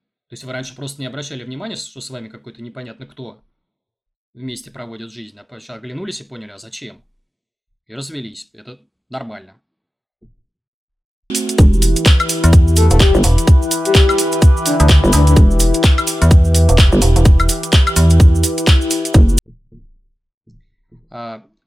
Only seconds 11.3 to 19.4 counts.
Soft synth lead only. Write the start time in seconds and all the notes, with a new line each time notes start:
12.77 A4
12.91 A4
13.00 G4
13.86 G4
14.66 D4
14.80 D4
15.13 D4
15.28 D4